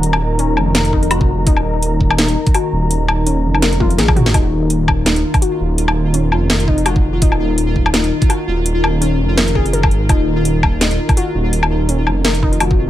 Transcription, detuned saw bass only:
Already playing: D#1
0.57 F1
1.47 D#1
2.72 D#1
3.44 F1
3.98 A#1
4.16 G#1
4.34 D#1
5.60 D#1
6.32 F1
7.22 D#1
8.48 D#1
9.20 F1
9.73 F#1
9.91 G#1
10.09 D#1
11.35 D#1
12.06 F1

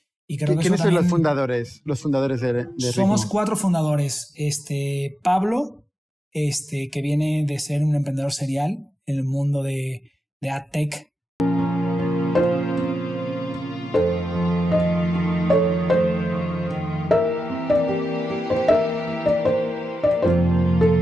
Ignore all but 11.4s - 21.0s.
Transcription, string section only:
Already playing: C#3 A#3 F4
13.95 D#3 A3
17.11 E3 A#3 G4
20.25 C3 F4

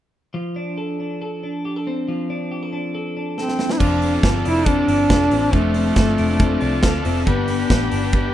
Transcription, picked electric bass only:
3.80 F1
4.23 G1
4.46 F1
4.88 G1
5.10 F1
5.32 A1
5.53 F1
5.97 G1
6.19 F1
6.62 C2
6.83 D2
7.06 F1
7.27 G1
7.70 A1
7.92 G1

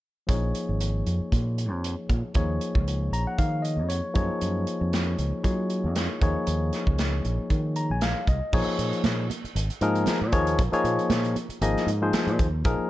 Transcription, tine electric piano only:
0.27 F3 A#3 D#4 G#4 C#5
2.34 F3 A#3 D#4 G#4 C#5
3.13 A#5
3.27 F#5
3.38 F5
3.62 D#5
3.89 C#5
4.14 F3 A#3 D#4 G#4 C#5
5.43 A#3 D#4 F4 G#4 C#5
6.21 F3 A#3 D#4 G#4 C#5
7.76 A#5
7.91 G#5
8.02 F5
8.29 D#5
8.53 F3 A#3 D#4 G#4 C#5
9.81 F3 A#3 D#4 G#4 A#4
10.32 F3 A#3 D#4 G#4 C#5
10.72 F3 A#3 D#4 G#4 C#5
11.62 F3 A#3 D#4 G#4 D#5
12.02 F3 A#3 D#4 G#4 C5
12.65 F3 A#3 D#4 G#4 A#4

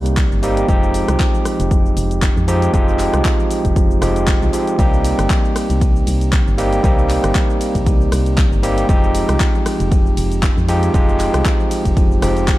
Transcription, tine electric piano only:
Already playing: G3 A#3 C4 D#4 G4
0.42 G3 A#3 C4 D#4 G4
0.68 F3 G#3 C4 D#4 G4
2.48 F3 G#3 C4 D#4 G4
2.73 F3 G#3 C4 D#4 G4
4.01 F3 G#3 C4 D#4 G4
4.53 F3 G#3 C4 D#4 G4
4.78 G3 A#3 C4 D#4 G4
6.58 G3 A#3 C4 D#4 G4
6.83 G3 A#3 C4 D#4 G4
8.63 G3 A#3 C4 D#4 G4
8.88 F3 G#3 C4 D#4 G4
10.68 F3 G#3 C4 D#4 G4
10.93 F3 G#3 C4 D#4 G4
12.22 F3 G#3 C4 D#4 G4

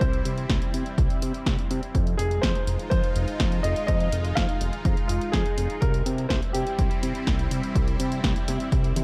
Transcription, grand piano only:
0.00 C5
2.17 G#4
2.42 C5
2.90 C5
3.63 D#5
3.87 D#5
4.35 F5
5.08 F4
5.32 G#4
5.81 A#4
6.29 C5
6.53 G4

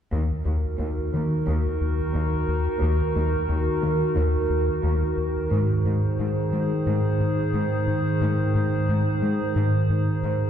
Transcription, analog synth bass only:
0.12 D#2
0.46 D#2
0.80 D#2
1.14 D#3
1.47 D#2
1.81 D#2
2.15 D#2
2.48 D#2
2.82 D#2
3.16 D#2
3.49 D#2
3.83 D#3
4.17 D#2
4.50 D#2
4.83 D#2
5.17 D#2
5.52 G#2
5.85 G#2
6.19 G#2
6.53 G#3
6.86 G#2
7.20 G#2
7.54 G#2
7.87 G#2
8.21 G#2
8.55 G#2
8.89 G#2
9.22 G#3
9.56 G#2
9.90 G#2
10.23 G#2

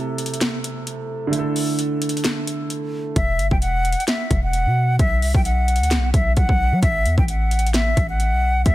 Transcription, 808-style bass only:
3.16 E1
3.39 G1
3.51 E1
4.31 E1
4.66 B2
4.99 B1
5.22 C2
5.34 B1
5.80 D2
5.97 B1
6.14 B1
6.37 B1
6.49 B1
6.72 F#3
6.83 A1
7.05 E2
7.18 A1
7.97 A1
8.32 B1
8.66 D2

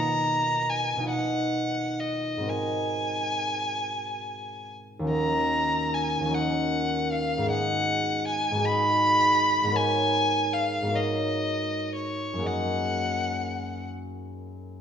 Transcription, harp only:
Already playing: B2 A#3 D#4 F4 A#4 B4 D#5
0.97 B2 D#4
1.03 F4 B4
1.08 D#5
2.37 G#2 C4
2.42 F#4 A#4
2.48 D#5
4.99 D#2 C#4
5.05 F#4 A#4
5.10 D#5
6.20 D#2 C#4
6.26 F#4 A#4
6.32 D#5
7.38 G#2 B3
7.43 F#4 G#4
7.48 D#5
8.52 G#2 B3
8.57 F#4 G#4
8.63 D#5
9.64 G#2 B3
9.69 F#4 A#4
9.74 C#5
10.82 G#2 B3
10.88 F#4 A#4
10.94 C#5
12.33 F#2 A#3
12.38 F#4 G#4
12.44 D#5

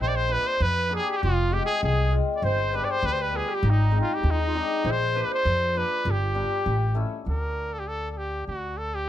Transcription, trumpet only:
0.01 C5
0.08 D5
0.15 C5
0.32 B4
0.47 C5
0.62 B4
0.95 G#4
1.11 G#4
1.17 G4
1.22 F4
1.53 G4
1.66 G#4
1.83 G#4
2.36 D5
2.44 C5
2.75 B4
2.84 D5
2.90 C5
3.05 B4
3.13 C5
3.21 B4
3.36 G#4
3.55 G4
3.70 D#4
4.01 F4
4.14 G4
4.30 D#4
4.91 C5
5.22 B4
5.34 C5
5.78 B4
6.11 G4
7.29 A#4
7.73 A4
7.79 G4
7.88 A4
8.11 A4
8.17 G4
8.47 F#4
8.78 A4
8.95 G4

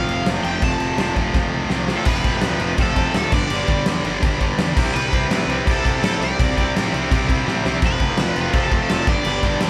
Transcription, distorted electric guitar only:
Already playing: F2 C3 F3 C4
0.28 F2 C3 F3
0.46 F2 C3 F3
0.63 F2 C3 F3
0.98 F2 C3 F3
1.17 F2 C3 F3
1.35 F2 C3 F3
1.70 F2 C3 F3
1.89 F2 C3 F3
2.06 F2 C3 F3
2.24 F2 C3 F3
2.42 F2 C3 F3
2.60 F2 C3 F3
2.76 F2 C3 F3
2.95 F2 C3 F3
3.13 F2 C3 F3
3.31 G2 D3 G3
3.50 G2 D3 G3
3.67 G2 D3 G3
3.86 G2 D3 G3
4.04 G2 D3 G3
4.22 G2 D3 G3
4.39 G2 D3 G3
4.57 G2 D3 G3
4.76 C3 G3 C4
4.95 C3 G3 C4
5.12 C3 G3 C4
5.30 C3 G3 C4
5.48 C3 G3 C4
5.66 C3 G3 C4
5.84 C3 G3 C4
6.04 C3 G3 C4
6.20 C3 G3 C4
6.40 C3 G3 C4
6.57 C3 G3 C4
6.75 C3 G3 C4
6.93 C3 G3 C4
7.12 C3 G3 C4
7.30 C3 G3 C4
7.48 C3 G3 C4
7.66 C3 G3 C4
7.84 F2 C3 F3
8.02 F2 C3 F3
8.20 F2 C3 F3
8.38 F2 C3 F3
8.55 F2 C3 F3
8.72 F2 C3 F3
8.91 F2 C3 F3
9.07 G2 D3 G3
9.25 G2 D3 G3
9.44 G2 D3 G3
9.61 G2 D3 G3

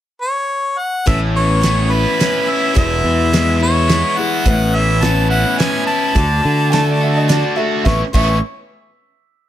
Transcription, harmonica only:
0.22 C#5
0.79 F#5
1.08 E5
1.36 C#5
1.91 B4
2.50 E5
2.78 E5
3.63 C#5
4.18 F#5
4.75 E5
5.03 A5
5.30 F#5
5.58 G#5
5.86 A5
7.86 C#6
8.13 C#6

